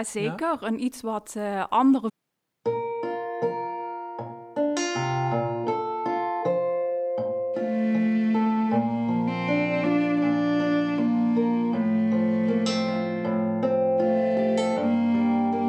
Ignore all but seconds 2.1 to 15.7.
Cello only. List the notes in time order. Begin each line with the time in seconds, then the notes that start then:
7.59 A3
8.74 A#3
9.27 C4
9.84 D4
10.21 D4
10.98 A#3
11.74 A3
14.02 A3
14.79 A#3
15.56 A#3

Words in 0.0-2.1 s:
zeker. Ja? Een iets wat uh, andere